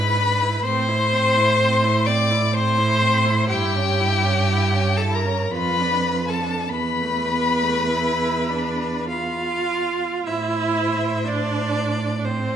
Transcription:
Already playing: G#2 E4 B4 B5
0.17 D4
0.41 E4
0.63 A2 C4 C5 C6
0.88 E4
1.13 C4
1.36 E4
1.61 C4
1.83 E4
2.06 C4 D5 D6
2.30 E4
2.53 C4 C5 C6
2.78 E4
3.01 C4
3.25 E4
3.48 G2 E4 G4 G5
3.75 C#4
4.00 E4
4.24 C#4
4.48 E4
4.73 C#4
4.96 E4 A4 A5
5.14 A#4 A#5
5.25 C#4
5.51 F2 F4 B4 B5
5.81 D4
6.11 F4
6.28 A4 A5
6.40 D4
6.69 E2 B3 B4 B5
7.01 A3
7.31 B3
7.62 A3
7.91 E4
8.50 D4
9.08 F4 F5
10.25 A2 E4 C5 E5
11.26 D4 D5
12.18 D4
12.25 C4 C5

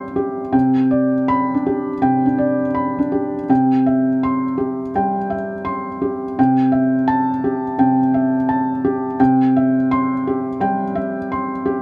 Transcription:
Already playing: G3 G4 E5 G5 C6
0.16 G4
0.52 C3 G5
0.91 D5
1.28 B5
1.54 D4
1.67 G4
2.02 C3 G5
2.26 D4
2.38 D5
2.75 B5
2.99 D4
3.12 G4
3.49 C3 G5
3.86 E5
4.23 C6
4.58 G4
4.95 G3 G5
5.30 E5
5.65 C6
6.02 G4
6.39 C3 G5
6.72 E5
7.08 A5
7.44 G4
7.78 C3 G5
8.14 E5
8.49 A5
8.85 G4
9.20 C3 G5
9.57 E5
9.91 C6
10.27 G4
10.60 G3 G5
10.95 E5
11.32 C6
11.66 G4

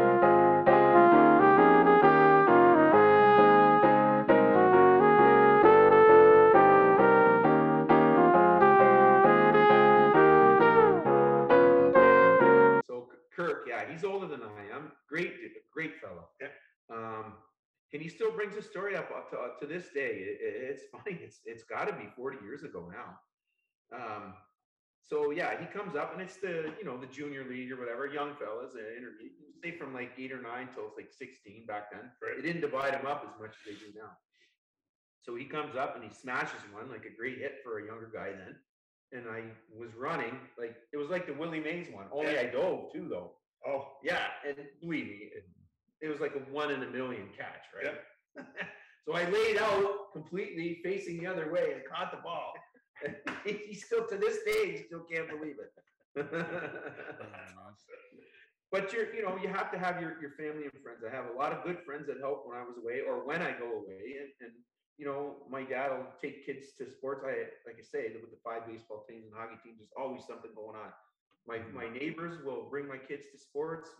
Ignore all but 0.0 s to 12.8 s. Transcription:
Already playing: C2 G#3 C4 F4 A#4
0.22 G#1 G#3 C4 F4 G#4
0.66 C#2 G#3 C4 F4 G4
0.73 G#4
0.94 D2 F4
1.12 D#2 D#3 A#3 C#4 D#4 G4
1.18 G#4
1.39 C#2 G4
1.56 F2 A#3 C#4 D#4 G4 G#4
1.85 G#4
2.01 D#2 D#3 A#3 C#4 D#4 G4
2.47 F#1 A#3 C#4 D#4 F4
2.75 G1 D#4
2.92 G#1 G#2 G#3 C4 D#4 G#4
3.20 C2
3.37 D#2 G#3 C4 D#4 G#4
3.82 C#2 G#3 C4 D#4 G#4
4.28 C2 G#3 C4 D#4 A#4
4.54 A#1 F#4
4.72 F#1 A#3 C#4 F#4 A#4
5.00 D#2 G#4
5.17 C#2 A#3 C#4 F#4 G#4
5.25 A#4
5.62 G1 G2 A#3 D4 F4 G4 A4
5.68 B3
5.91 A4
6.07 F1 B3 D4 F4 A4
6.34 F#1
6.53 G1 G2 G3 C4 D#4 G4
6.81 A#1
6.98 C2 G3 C4 D#4 G4 A#4
7.25 A#1
7.43 D#2 D#3 A#3 C#4 D#4 G4
7.89 D#2 A#3 C#4 D#4 G4
8.16 E2 F4
8.34 F2 G#3 C4 F4 G#4
8.61 C#2 G4
8.79 C2 G#3 C4 F4 C5
9.23 D#2 G#3 C4 F4 G#4
9.53 G#4
9.69 C#2 G#3 C4 F4 G5
9.97 D2
10.14 D#2 D#3 A#3 D#4 G4 A#4
10.41 C2
10.59 A#1 A#3 D#4 G4 A#4
11.05 C#2 C#3 B3 C#4 F4 G#4
11.49 E1 B3 C#4 F4 B4
11.77 F1
11.94 F#1 A#3 C#4 F#4 G#4 C5
12.02 A#4
12.22 A#1
12.39 C#2 A#3 C#4 F#4 A#4

